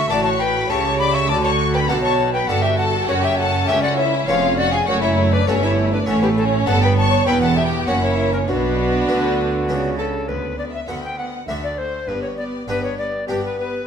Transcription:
Already playing: violin section E5
0.09 double bass section A1, harpsichord A2 A3 D4 F#4, cello section A2, viola section F#4, violin section D5 D6, recorder A5
0.24 violin section C#5 C#6, recorder A5
0.39 violin section B4 B5, recorder G5
0.69 double bass section C#2, cello section C#3, harpsichord C#3 A3 E4 G4, viola section G4, violin section C#5 C#6, recorder A5
0.99 violin section D5 D6, recorder B5
1.14 violin section E5 E6, recorder C#6
1.29 double bass section D2, cello section D3, harpsichord D3, viola section F#4, violin section D5 D6, recorder A5
1.44 violin section C#5 C#6, recorder A5
1.74 violin section B4 B5, recorder G5
1.88 double bass section B1, cello section B2, harpsichord B2 A3 D4 F#4, viola section F#4, violin section A4 A5, recorder F#5
2.04 violin section C#5 C#6, recorder A5
2.33 violin section B4 B5, recorder G5
2.47 double bass section G1, cello section G2, harpsichord G2 A3 D4 F#4, viola section F#4, violin section A4 A5, recorder F#5
2.62 violin section G4 G5, recorder E5
2.77 violin section A4 A5, recorder F#5
3.06 double bass section F#1, cello section F#2, harpsichord F#2, viola section C#4, violin section F#4 F#5, recorder C#5
3.23 violin section G4 G5, recorder E5
3.37 violin section A4 A5, recorder F#5
3.67 double bass section C#2, cello section C#2, harpsichord C#2 A3 C#4 F#4, violin section G4 G5, recorder E5
3.82 violin section F#4 F#5, recorder D5
3.97 violin section E4 E5, recorder C#5
4.27 double bass section F1, cello section F2, harpsichord F2 B3 C#4 G#4, viola section C#4, violin section F4 F5, recorder C#5
4.57 violin section F#4 F#5, recorder D5
4.72 violin section G#4 G#5, recorder F5
4.87 double bass section F#1, harpsichord F#2, cello section F#2, viola section A3, violin section F#4 F#5, recorder C#5
5.01 violin section E4 E5, recorder C#5
5.32 violin section D4 D5, recorder B4
5.47 double bass section G1, cello section G2, harpsichord G2 A3 C#4 F#4, viola section A3, violin section C#4 C#5, recorder A4
5.63 violin section E4 E5, recorder C#5
5.92 violin section D4 D5, recorder B4
6.06 double bass section A1, harpsichord A2 A3 C#4 F#4, cello section A2, viola section A3, violin section C#4 C#5, recorder A4
6.22 violin section B3 B4, recorder G4
6.37 violin section C#4 C#5, recorder A4
6.66 double bass section G1, harpsichord G2 B3 D4, cello section G2, viola section B3, violin section A4 A5, recorder F#5
6.82 violin section B4 B5, recorder G5
6.97 violin section C#5 C#6, recorder A5
7.26 double bass section E1, cello section E2, harpsichord E2 B3 E4, viola section B3, violin section B4 B5, recorder G5
7.41 violin section A4 A5, recorder F#5
7.57 violin section G4 G5, recorder E5
7.87 double bass section F#1, harpsichord F#2 A#3 C#4, cello section F#2, viola section A#3, violin section F#4 F#5, recorder C#5
8.02 violin section E4 E5, recorder C#5
8.33 violin section C#4 C#5, recorder A#4
8.47 double bass section B1, cello section B2, harpsichord B2, violin section B3 B4, viola section D4, recorder F#4
9.07 double bass section D2, cello section D3, harpsichord D3 B3 D4
9.68 double bass section C#2, cello section C#3, harpsichord C#3 B3 D4
9.99 violin section A4, recorder A4
10.28 double bass section D2, cello section D2, harpsichord D2, viola section B3, violin section F#4 B4, recorder B4
10.58 viola section B3, violin section F#4 D5, recorder D5
10.73 violin section E5, recorder E5
10.88 double bass section D2, harpsichord D2 B3 F#4, cello section D2, viola section B3, violin section F#4 F#5, recorder F#5
11.03 violin section G5, recorder G5
11.17 viola section B3, violin section F#4 F#5, recorder F#5
11.47 double bass section D2, harpsichord D2 A3 D4 F#4, cello section D2, viola section A3, violin section F#4 E5, recorder E5
11.63 violin section D5, recorder D5
11.78 viola section A3, violin section F#4 C5, recorder C5
12.08 double bass section G1, cello section G2, harpsichord G2, viola section B3, violin section G4 B4, recorder B4
12.22 recorder C#5, violin section C#5
12.37 viola section B3, violin section G4 D5, recorder D5
12.68 double bass section G1, cello section G2, harpsichord G2 B3 D4 G4, viola section B3, violin section G4 B4, recorder B4
12.83 violin section C#5, recorder C#5
12.97 viola section B3, violin section G4 D5, recorder D5
13.28 double bass section G1, cello section G2, harpsichord G2 B3 D4 G4, viola section B3, recorder G4, violin section G4
13.43 violin section B4, recorder B4
13.57 viola section B3, violin section G4 B4, recorder B4

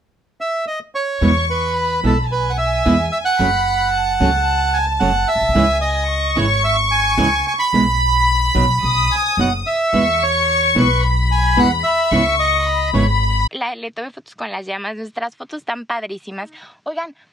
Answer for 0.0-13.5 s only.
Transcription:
0.41 bandoneon E5
0.67 bandoneon D#5
0.95 bandoneon C#5
1.21 upright bass E2, nylon-string guitar B2 E3 G#3 B3 E4, violin section C#6
1.50 bandoneon B4
1.76 violin section B5
2.03 upright bass B1, nylon-string guitar B2 E3 G#3 B3 E4, bandoneon A4
2.24 violin section A5
2.31 bandoneon B4, violin section G#5
2.50 bandoneon F#5
2.58 bandoneon E5
2.85 upright bass E2, nylon-string guitar B2 E3 G#3 B3 E4
3.12 bandoneon E5
3.25 bandoneon F#5
3.39 upright bass F#1, nylon-string guitar C#3 F#3 A3 C#4 F#4, violin section B5
3.93 violin section A5
4.20 upright bass C#2, nylon-string guitar C#3 F#3 A3 C#4 F#4
4.74 bandoneon G#5
5.00 upright bass F#1, nylon-string guitar C#3 F#3 A3 C#4 F#4, bandoneon F#5
5.28 bandoneon E5
5.35 upright bass A#1
5.41 upright bass B1
5.48 upright bass C2
5.55 upright bass C#2, nylon-string guitar C#3 E3 G#3 C#4 E4, violin section G#5
5.81 bandoneon D#5
6.09 violin section C#6
6.36 upright bass G#1, nylon-string guitar C#3 E3 G#3 C#4 E4, bandoneon C#5
6.64 bandoneon E5
6.91 bandoneon G#5
7.17 upright bass C#2, nylon-string guitar C#3 E3 G#3 C#4 E4
7.48 bandoneon G#5
7.59 bandoneon B5
7.72 upright bass B1, nylon-string guitar B2 E3 G#3 B3 E4, violin section B5
8.55 upright bass B1, nylon-string guitar B2 F#3 B3 D#4 F#4
8.83 upright bass B1, violin section D#6
9.12 bandoneon G#5
9.37 upright bass F#1, nylon-string guitar B2 F#3 B3 D#4 F#4, bandoneon F#5
9.67 bandoneon E5
9.92 upright bass E2, nylon-string guitar B2 E3 G#3 B3 E4, violin section C#6
10.23 bandoneon C#5
10.75 upright bass B1, nylon-string guitar B2 E3 G#3 B3 E4, bandoneon B4
11.02 violin section B5
11.32 bandoneon G#5
11.57 upright bass E2, nylon-string guitar B2 E3 G#3 B3 E4, bandoneon F#5
11.84 bandoneon E5
12.11 upright bass C#2, nylon-string guitar C#3 E3 G#3 B3 E4, violin section C#6
12.39 bandoneon D#5
12.65 violin section B5
12.93 upright bass G#1, nylon-string guitar C#3 E3 G#3 B3 E4, bandoneon C#5

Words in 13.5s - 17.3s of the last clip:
La, le tomé fotos con las llamas. Nuestras fotos están padrísimas. Oigan,